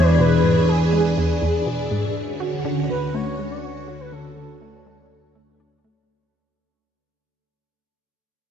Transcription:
0.00 0.15 E2 medium
0.00 2.13 E2 medium
0.00 2.12 E3 medium
0.00 2.12 D4 medium
0.00 2.12 G#4 medium
0.00 0.16 C#5 loud
0.19 0.40 B2 medium
0.19 0.70 B4 loud
0.44 0.58 G#2 medium
0.69 1.67 G#4 medium
0.93 1.07 G#3 medium
1.17 1.31 E2 loud
1.42 1.63 E2 medium
1.66 1.87 B2 medium
1.91 2.05 G#2 medium
2.16 6.07 D2 medium
2.16 6.05 D3 medium
2.16 6.05 C#4 medium
2.16 6.05 F#4 medium
2.40 2.54 F#4 medium
2.65 2.79 D3 loud
2.89 3.10 D3 medium
2.89 3.16 B4 loud
3.14 3.35 A3 medium
3.14 3.53 C#5 loud
3.39 3.53 G#3 medium
3.51 3.65 D5 loud
3.63 4.00 C#5 loud
3.88 4.02 F#4 medium
4.00 4.14 B4 medium
4.12 4.26 D3 loud
4.12 5.60 A4 loud
4.37 4.58 D3 medium
4.62 4.83 A3 medium
4.86 5.00 G#3 medium
5.35 5.56 A3 medium
5.60 5.74 D4 medium
5.84 6.05 A3 medium

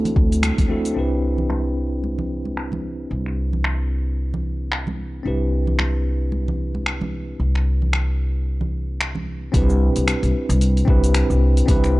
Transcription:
0.00 0.68 C4 medium
0.00 0.69 D4 medium
0.00 0.70 E4 medium
0.00 0.70 F#4 medium
0.00 0.71 A4 medium
0.05 open hi-hat soft
0.05 low conga medium
0.05 cabasa soft
0.16 0.49 D2 medium
0.16 kick loud
0.32 open hi-hat soft
0.32 cabasa medium
0.42 finger snap loud
0.42 open hi-hat medium
0.42 high conga medium
0.42 cabasa medium
0.58 0.90 D2 medium
0.58 kick medium
0.58 open hi-hat soft
0.58 high conga medium
0.58 low conga medium
0.58 cabasa soft
0.68 0.93 C4 medium
0.68 0.94 D4 medium
0.68 0.94 E4 medium
0.68 0.94 F#4 medium
0.68 0.94 A4 medium
0.85 open hi-hat soft
0.85 cabasa medium
0.94 3.08 C2 medium
0.94 5.21 C4 medium
0.94 5.22 D4 medium
0.94 5.22 E4 medium
0.94 5.23 G4 medium
0.99 5.24 B4 medium
1.38 low conga medium
1.50 finger snap medium
1.50 high conga medium
2.04 high conga medium
2.18 low conga medium
2.45 high conga medium
2.57 finger snap medium
2.72 high conga medium
2.72 low conga medium
3.11 5.23 C2 medium
3.26 finger snap soft
3.53 low conga medium
3.64 finger snap medium
4.34 low conga medium
4.72 finger snap medium
4.87 high conga medium
4.87 low conga medium
5.23 7.37 C2 medium
5.23 9.50 C4 medium
5.23 9.51 D4 medium
5.23 9.51 E4 medium
5.23 9.52 G4 medium
5.28 9.52 B4 medium
5.67 low conga medium
5.79 finger snap medium
5.79 high conga medium
6.32 high conga medium
6.48 low conga medium
6.75 high conga medium
6.86 finger snap medium
7.01 high conga medium
7.01 low conga medium
7.40 9.52 C2 medium
7.55 finger snap soft
7.82 low conga medium
7.93 finger snap medium
8.61 low conga medium
9.01 finger snap medium
9.15 high conga medium
9.15 low conga medium
9.52 9.87 C2 loud
9.52 10.84 C4 medium
9.52 10.85 D4 medium
9.52 10.85 E4 medium
9.52 10.86 G4 medium
9.52 kick loud
9.52 open hi-hat medium
9.52 cabasa soft
9.57 10.86 B4 medium
9.70 cabasa soft
9.96 10.12 C2 medium
9.96 open hi-hat soft
9.96 cabasa medium
10.08 finger snap loud
10.08 open hi-hat medium
10.08 cabasa medium
10.23 10.30 C2 medium
10.23 open hi-hat soft
10.23 cabasa soft
10.49 10.81 C2 loud
10.49 open hi-hat soft
10.49 cabasa medium
10.61 open hi-hat medium
10.61 cabasa medium
10.77 open hi-hat soft
10.77 cabasa soft
10.85 11.21 C2 medium
10.85 11.64 C4 medium
10.85 11.65 D4 medium
10.85 11.65 E4 medium
10.85 11.66 G4 medium
10.85 kick loud
10.90 11.66 B4 loud
11.04 open hi-hat soft
11.04 cabasa medium
11.14 finger snap loud
11.14 open hi-hat medium
11.14 cabasa medium
11.30 11.61 C2 medium
11.30 cabasa soft
11.57 open hi-hat soft
11.57 cabasa medium
11.66 12.00 C2 loud
11.66 12.00 C4 medium
11.66 12.00 D4 medium
11.66 12.00 E4 medium
11.66 12.00 G4 medium
11.66 kick loud
11.66 open hi-hat medium
11.66 cabasa medium
11.70 12.00 B4 loud
11.84 finger snap soft
11.84 cabasa soft

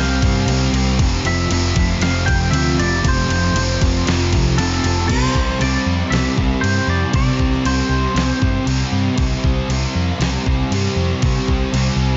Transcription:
0.00 0.20 C2 medium
0.00 0.47 C3 medium
0.00 0.25 G3 medium
0.00 0.23 C4 loud
0.00 0.69 F5 medium
0.22 0.46 G2 medium
0.22 0.50 G3 medium
0.22 0.51 C4 medium
0.22 kick medium
0.22 crash medium
0.46 0.72 C2 medium
0.46 0.98 C3 medium
0.46 0.76 G3 medium
0.46 crash medium
0.51 0.72 C4 medium
0.72 0.98 C2 medium
0.72 1.02 G3 medium
0.72 4.23 C4 medium
0.72 crash medium
0.99 1.23 F1 medium
0.99 1.49 F2 loud
0.99 1.28 C3 loud
0.99 1.24 F3 loud
0.99 kick loud
0.99 crash medium
1.24 1.49 F1 medium
1.24 1.52 F3 medium
1.24 2.02 E5 medium
1.24 crash medium
1.29 1.50 C3 medium
1.49 1.75 F1 medium
1.49 2.00 F2 medium
1.49 1.78 C3 medium
1.49 1.74 F3 medium
1.49 crash medium
1.75 1.98 F1 loud
1.75 2.02 C3 medium
1.75 2.03 F3 medium
1.75 kick medium
1.75 crash medium
1.90 snare soft
1.99 2.50 F1 loud
1.99 2.52 F2 medium
1.99 2.26 F5 loud
1.99 snare loud
1.99 crash medium
2.03 2.31 C3 loud
2.03 2.27 F3 medium
2.26 2.55 F3 medium
2.26 2.50 G5 loud
2.26 kick medium
2.26 crash medium
2.32 2.54 C3 medium
2.51 2.77 D2 medium
2.51 3.03 F2 medium
2.51 2.78 E5 medium
2.51 crash medium
2.55 2.81 C3 medium
2.55 2.77 F3 medium
2.77 3.03 F1 medium
2.77 3.06 F3 medium
2.77 3.05 D5 medium
2.77 crash medium
2.82 3.04 C3 medium
3.04 3.29 F1 medium
3.04 3.54 F2 loud
3.04 3.32 C3 loud
3.04 3.28 F3 loud
3.04 kick loud
3.04 crash medium
3.08 4.05 C5 medium
3.29 3.53 F1 medium
3.29 3.56 C3 medium
3.29 3.58 F3 medium
3.29 crash medium
3.53 3.79 F1 medium
3.53 4.05 F2 medium
3.53 3.82 C3 medium
3.53 crash medium
3.59 3.79 F3 medium
3.80 4.06 F1 loud
3.80 4.07 C3 medium
3.80 4.09 F3 medium
3.80 kick medium
3.80 crash medium
4.06 4.32 F1 medium
4.06 4.56 F2 medium
4.06 4.35 C3 loud
4.06 4.31 F3 loud
4.06 snare loud
4.06 crash medium
4.32 4.57 C2 medium
4.32 4.59 F3 medium
4.32 kick medium
4.32 crash medium
4.36 4.58 C3 medium
4.57 4.83 F1 medium
4.57 5.07 F2 medium
4.57 4.85 C3 medium
4.57 4.82 F3 medium
4.57 5.07 A4 medium
4.57 crash medium
4.83 5.08 F1 medium
4.83 5.08 C3 medium
4.83 5.07 F3 medium
4.83 crash medium
5.08 5.25 C2 medium
5.08 5.59 C3 medium
5.08 5.61 G3 loud
5.08 5.61 C5 loud
5.08 kick loud
5.08 crash loud
5.08 crash medium
5.12 5.63 C4 loud
5.35 5.50 C2 medium
5.35 kick medium
5.49 snare soft
5.60 5.76 C2 medium
5.60 6.11 C3 medium
5.60 6.13 G3 medium
5.60 6.14 C4 medium
5.60 6.10 D5 medium
5.60 crash medium
5.86 6.02 F2 loud
6.10 6.26 C2 medium
6.10 6.62 C3 medium
6.10 6.41 G3 medium
6.10 6.61 E5 medium
6.10 snare loud
6.10 crash medium
6.15 6.37 C4 medium
6.37 6.53 C2 medium
6.37 6.65 C4 medium
6.37 kick medium
6.41 6.64 G3 medium
6.61 6.78 G2 medium
6.61 7.13 C3 medium
6.61 7.15 G3 medium
6.61 6.88 C5 medium
6.61 crash medium
6.66 7.16 C4 medium
6.87 7.03 F2 medium
6.87 7.14 D5 medium
7.13 7.29 C3 medium
7.13 7.64 C3 loud
7.13 7.65 G3 medium
7.13 7.67 C4 loud
7.13 7.66 D5 loud
7.13 kick loud
7.13 crash medium
7.39 7.55 C2 medium
7.39 kick medium
7.53 snare soft
7.64 7.80 C2 medium
7.64 8.14 C3 medium
7.64 8.15 G3 medium
7.64 8.18 C4 medium
7.64 8.64 C5 medium
7.64 crash medium
7.89 8.05 C2 medium
8.14 8.30 C2 medium
8.14 8.65 C3 medium
8.14 8.42 G3 medium
8.14 8.39 C4 loud
8.14 snare loud
8.14 crash medium
8.39 8.57 G2 medium
8.39 8.67 G3 medium
8.39 8.68 C4 medium
8.39 kick medium
8.65 8.82 C2 medium
8.65 9.16 C3 medium
8.65 9.18 G3 medium
8.65 9.20 C4 medium
8.65 crash medium
8.92 9.08 G2 medium
9.17 9.34 C2 medium
9.17 9.68 C3 medium
9.17 9.70 G3 loud
9.17 9.71 C4 loud
9.17 kick loud
9.17 crash medium
9.44 9.59 C2 medium
9.44 kick medium
9.68 9.84 C2 medium
9.68 10.18 C3 medium
9.68 10.20 G3 medium
9.68 10.22 C4 medium
9.68 crash medium
9.95 10.11 F2 medium
10.19 10.35 C2 medium
10.19 10.70 C3 medium
10.19 10.46 G3 medium
10.19 10.44 C4 loud
10.19 snare loud
10.19 crash medium
10.44 10.62 C2 medium
10.44 10.72 G3 medium
10.44 10.74 C4 medium
10.44 kick medium
10.70 10.86 G2 medium
10.70 11.21 C3 medium
10.70 11.22 G3 medium
10.70 11.25 C4 medium
10.70 crash medium
10.96 11.12 F2 medium
11.22 11.71 C3 loud
11.22 11.38 C3 medium
11.22 11.73 G3 loud
11.22 11.75 C4 loud
11.22 kick loud
11.22 crash medium
11.48 11.64 C2 medium
11.48 kick medium
11.72 11.88 C2 medium
11.72 12.17 C3 medium
11.72 12.17 G3 medium
11.72 12.17 C4 medium
11.72 crash medium
11.96 12.12 C2 medium

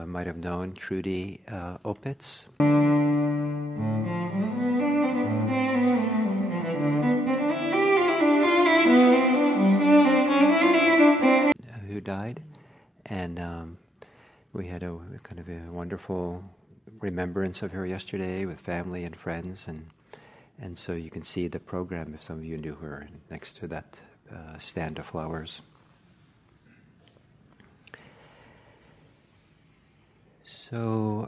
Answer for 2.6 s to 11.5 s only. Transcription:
2.60 3.46 D3 medium
3.77 4.03 A2 medium
4.06 4.29 F3 medium
4.31 4.42 G3 medium
4.42 4.54 A3 medium
4.54 4.78 B3 medium
4.80 5.03 D4 medium
5.03 5.15 C4 medium
5.15 5.27 B3 medium
5.27 5.50 A2 medium
5.50 5.74 C4 medium
5.74 5.99 B3 medium
5.98 6.23 A3 medium
6.23 6.50 G3 medium
6.50 6.63 F3 medium
6.63 6.76 E3 medium
6.76 7.02 D3 medium
7.02 7.10 B3 medium
7.27 7.38 C4 medium
7.40 7.51 D4 medium
7.51 7.74 E4 medium
7.73 7.96 G4 medium
7.97 8.09 F4 medium
8.08 8.20 E4 medium
8.20 8.43 D4 medium
8.43 8.66 F4 medium
8.66 8.90 E4 medium
8.89 9.12 B3 medium
9.12 9.36 C4 medium
9.34 9.58 D4 medium
9.57 9.81 G3 medium
9.82 10.05 D4 medium
10.05 10.28 C4 medium
10.28 10.40 C#4 medium
10.40 10.52 D4 medium
10.51 10.63 E4 medium
10.63 10.75 F4 medium
10.74 10.98 E4 medium
10.99 11.07 D4 medium
11.21 11.45 C4 medium
11.45 11.52 D4 medium

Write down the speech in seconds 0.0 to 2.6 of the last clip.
might have known Trudy uh, Opitz,